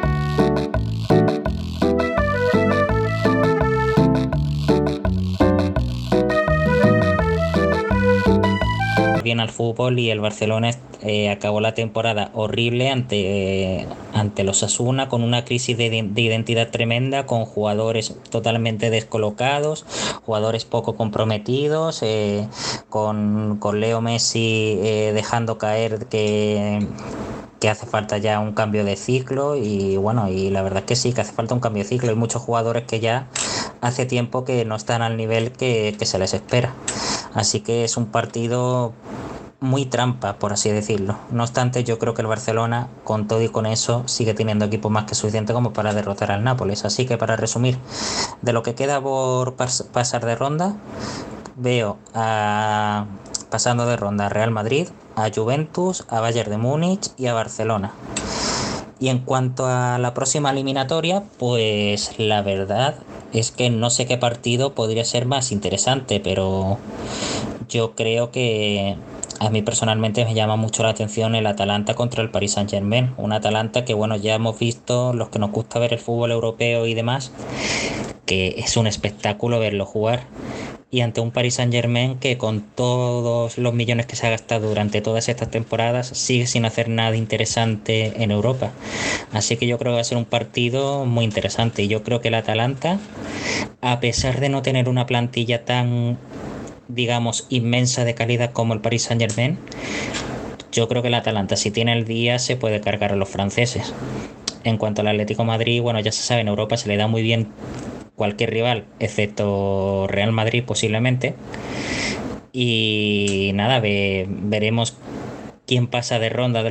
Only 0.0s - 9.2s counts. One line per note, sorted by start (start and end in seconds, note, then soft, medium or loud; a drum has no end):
0.00 0.60 D2 loud
0.00 0.58 F#4 medium
0.00 bombo low medium
0.00 bombo rim medium
0.00 high conga soft
0.00 long guiro medium
0.38 0.64 A3 medium
0.38 0.64 D4 medium
0.38 0.64 F#4 medium
0.38 bombo rim medium
0.38 high conga medium
0.38 short guiro medium
0.56 bombo rim medium
0.56 short guiro medium
0.74 1.03 A1 loud
0.74 bombo low medium
0.74 bombo rim medium
0.74 high conga soft
0.74 long guiro medium
1.10 1.25 A1 medium
1.10 1.35 A3 medium
1.10 1.36 D4 medium
1.10 1.36 F#4 loud
1.10 bombo rim medium
1.10 high conga medium
1.10 low conga medium
1.10 short guiro medium
1.28 bombo rim medium
1.28 short guiro medium
1.45 2.03 E1 loud
1.45 bombo low medium
1.45 bombo rim medium
1.45 long guiro medium
1.81 2.07 B3 medium
1.81 2.07 E4 medium
1.81 2.07 G4 medium
1.81 bombo rim medium
1.81 high conga medium
1.81 short guiro medium
1.98 2.16 E5 medium
1.98 bombo rim medium
1.98 short guiro medium
2.16 2.46 G1 loud
2.16 2.34 D5 medium
2.16 bombo low medium
2.16 bombo rim medium
2.16 long guiro medium
2.34 2.52 B4 medium
2.48 2.51 D#5 medium
2.52 2.82 G1 loud
2.52 2.79 B3 medium
2.52 2.79 E4 medium
2.52 2.79 A4 medium
2.52 2.70 E5 medium
2.52 bombo rim medium
2.52 high conga medium
2.52 short guiro medium
2.69 2.88 D5 medium
2.69 bombo rim medium
2.69 short guiro medium
2.88 3.46 A1 loud
2.88 3.06 A4 medium
2.88 bombo low medium
2.88 bombo rim medium
2.88 long guiro medium
3.06 3.24 E5 medium
3.24 3.50 C4 medium
3.24 3.50 E4 medium
3.24 3.50 A4 medium
3.24 3.42 D5 medium
3.24 bombo rim medium
3.24 high conga medium
3.24 short guiro medium
3.42 3.59 A4 medium
3.42 bombo rim medium
3.42 low conga medium
3.42 short guiro medium
3.56 3.59 G#4 medium
3.60 3.90 C2 loud
3.60 3.95 A4 medium
3.60 bombo low medium
3.60 bombo rim medium
3.60 long guiro medium
3.97 4.25 C2 loud
3.97 4.22 C4 medium
3.97 4.22 E4 medium
3.97 4.22 A4 medium
3.97 bombo rim medium
3.97 high conga medium
3.97 low conga medium
3.97 short guiro medium
4.15 bombo rim medium
4.15 short guiro medium
4.32 4.90 D2 loud
4.32 bombo low medium
4.32 bombo rim medium
4.32 long guiro medium
4.68 4.93 D4 medium
4.68 4.94 F#4 medium
4.68 4.94 A4 medium
4.68 bombo rim medium
4.68 high conga medium
4.68 short guiro medium
4.87 bombo rim medium
4.87 short guiro medium
5.04 5.33 F#2 loud
5.04 bombo low medium
5.04 bombo rim medium
5.04 long guiro medium
5.40 5.69 F#2 loud
5.40 5.65 D4 loud
5.40 5.65 F#4 medium
5.40 5.65 C5 loud
5.40 bombo low medium
5.40 bombo rim medium
5.40 high conga medium
5.40 short guiro medium
5.59 bombo rim medium
5.59 short guiro medium
5.76 6.33 B1 medium
5.76 bombo low medium
5.76 bombo rim medium
5.76 long guiro medium
6.12 6.37 D#4 medium
6.12 6.37 F#4 medium
6.12 6.37 B4 medium
6.12 bombo rim medium
6.12 high conga medium
6.12 short guiro medium
6.30 6.47 D#5 medium
6.30 bombo rim medium
6.30 short guiro medium
6.47 6.76 D#2 loud
6.47 6.65 D#5 medium
6.47 bombo low medium
6.47 bombo rim medium
6.47 long guiro medium
6.66 6.83 B4 loud
6.66 high conga medium
6.80 6.99 A2 medium
6.80 7.08 D#4 medium
6.80 7.08 F#4 medium
6.80 6.82 D5 medium
6.80 7.00 D#5 medium
6.80 bombo rim medium
6.80 high conga medium
6.80 low conga medium
6.80 short guiro medium
6.84 7.09 B4 medium
7.01 7.17 F#2 medium
7.01 7.19 D#5 medium
7.01 bombo rim medium
7.01 short guiro medium
7.18 7.76 E2 medium
7.18 7.36 A4 medium
7.18 bombo low medium
7.18 bombo rim medium
7.18 long guiro medium
7.37 7.54 E5 medium
7.54 7.80 E4 medium
7.54 7.80 G4 medium
7.54 7.80 B4 medium
7.54 7.72 D5 medium
7.54 bombo rim medium
7.54 high conga medium
7.54 short guiro medium
7.72 7.90 A4 medium
7.72 bombo rim medium
7.72 short guiro medium
7.86 7.89 A#4 medium
7.86 bombo low medium
7.91 8.19 G2 loud
7.91 8.25 B4 loud
7.91 bombo rim medium
7.91 long guiro medium
8.26 8.54 G2 loud
8.26 8.51 E4 medium
8.26 8.51 G4 medium
8.26 8.52 A4 medium
8.26 bombo low medium
8.26 bombo rim medium
8.26 high conga medium
8.26 short guiro medium
8.43 8.78 B5 loud
8.43 bombo rim medium
8.43 short guiro medium
8.61 9.19 A1 medium
8.61 bombo low medium
8.61 bombo rim medium
8.61 long guiro medium
8.80 9.14 G5 loud
8.97 9.20 E4 medium
8.97 9.20 A4 medium
8.97 9.20 C5 medium
8.97 bombo rim medium
8.97 high conga medium
8.97 short guiro medium
9.15 9.20 E5 medium
9.15 bombo rim medium
9.15 low conga medium
9.15 short guiro medium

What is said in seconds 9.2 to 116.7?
bien al fútbol y el Barcelona eh, acabó la temporada horrible ante, ante los Asuna con una crisis de, de, identidad tremenda, con jugadores totalmente descolocados, jugadores poco comprometidos, eh, con, con, Leo Messi eh, dejando caer que que hace falta ya un cambio de ciclo y bueno, y la verdad es que sí, que hace falta un cambio de ciclo. Hay muchos jugadores que ya hace tiempo que no están al nivel que, que se les espera. Así que es un partido muy trampa, por así decirlo. No obstante, yo creo que el Barcelona, con todo y con eso, sigue teniendo equipo más que suficiente como para derrotar al Nápoles. Así que para resumir, de lo que queda por pasar de ronda, veo a pasando de ronda Real Madrid, a Juventus, a Bayern de Múnich y a Barcelona. Y en cuanto a la próxima eliminatoria, pues la verdad es que no sé qué partido podría ser más interesante, pero yo creo que a mí personalmente me llama mucho la atención el Atalanta contra el Paris Saint Germain. Un Atalanta que, bueno, ya hemos visto, los que nos gusta ver el fútbol europeo y demás, que es un espectáculo verlo jugar. Y ante un Paris Saint Germain que con todos los millones que se ha gastado durante todas estas temporadas sigue sin hacer nada interesante en Europa. Así que yo creo que va a ser un partido muy interesante. Y yo creo que el Atalanta, a pesar de no tener una plantilla tan digamos, inmensa de calidad como el Paris Saint Germain, yo creo que el Atalanta, si tiene el día, se puede cargar a los franceses. En cuanto al Atlético Madrid, bueno, ya se sabe, en Europa se le da muy bien cualquier rival, excepto Real Madrid posiblemente. Y nada, veremos quién pasa de ronda de